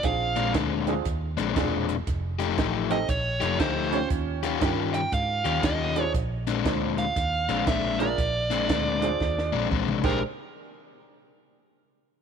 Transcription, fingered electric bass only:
X:1
M:4/4
L:1/8
Q:"Swing" 1/4=118
K:Bbmix
V:1 name="Fingered electric bass" clef=bass
B,,,2 D,,2 E,, B,,, =E,,,2 | F,,,2 =A,,,2 B,,, F,,, D,,2 | E,,2 G,,2 A,, E,, E,,2 | B,,,2 D,,2 E,, B,,, B,,,2 |
B,,,2 D,,2 E,, B,,, B,,, B,,, | z8 |]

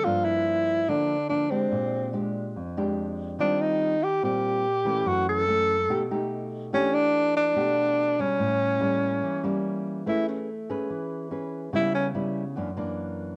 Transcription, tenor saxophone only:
X:1
M:4/4
L:1/8
Q:1/4=144
K:Amix
V:1 name="Tenor saxophone"
=F E3 D2 D =C- | =C2 z6 | D _E2 G G4 | F A4 z3 |
C D2 D4 C- | C6 z2 | [K:A] E C z6 | E C z6 |]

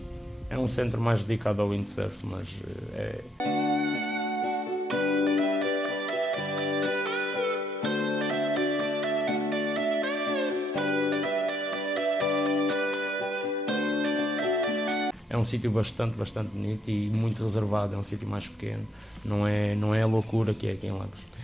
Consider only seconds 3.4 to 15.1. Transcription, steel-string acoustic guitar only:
X:1
M:3/4
L:1/8
Q:1/4=123
K:G
V:1 name="Steel-string acoustic guitar"
[D,A,DFA]2 [A,DFA]2 [A,DFA] [DFA] | [G,,D,G,DGB]2 [G,DGB] [G,DGB] [G,DGB] [G,DGB] | [G,,D,G,DGB]2 [G,DGB]2 [G,DGB]2 | [D,A,DFA]2 [A,DFA] [DFA] [A,DFA]2 |
[D,A,DFA]2 [A,DFA]2 [A,DFA] [DFA] | [G,,D,G,DGB]2 [G,DGB]2 [G,DGB] [G,DGB] | [G,,D,G,DGB]2 [G,DGB]2 [G,DGB] [G,DGB] | [D,A,DFA]2 [A,DFA] [DFA] [A,DFA]2 |]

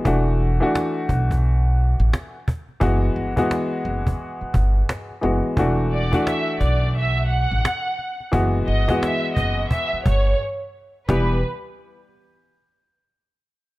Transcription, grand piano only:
X:1
M:4/4
L:1/16
Q:"Swing 16ths" 1/4=87
K:F#phr
V:1 name="Grand piano"
[E,A,DF]3 [E,A,DF]8- [E,A,DF]2 z3 | [E,^G,B,F]3 [E,G,B,F]8- [E,G,B,F]2 z [E,G,B,F]2 | [E,A,DF]3 [E,A,DF]8- [E,A,DF]2 z3 | [E,^G,B,F]3 [E,G,B,F]8- [E,G,B,F] z4 |
[E,G,B,G]2 z12 z2 |]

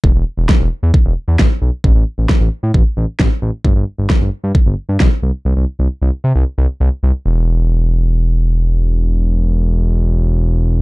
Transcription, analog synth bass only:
X:1
M:4/4
L:1/16
Q:1/4=133
K:Em
V:1 name="Analog synth bass" clef=bass
E,,, E,,, z E,,, z E,,, z E,, z E,,, z E,, A,,, z B,,, z | A,,, A,,, z A,,, z A,,, z A,, A,,, z A,,, z A,,, z A,,, z | G,,, G,,, z G,,, z G,,, z G,, z G,,, z G,, B,,, z C,, z | C,, C,, z C,, z C,, z C, C,, z C,, z C,, z C,, z |
E,,,16- | E,,,16 |]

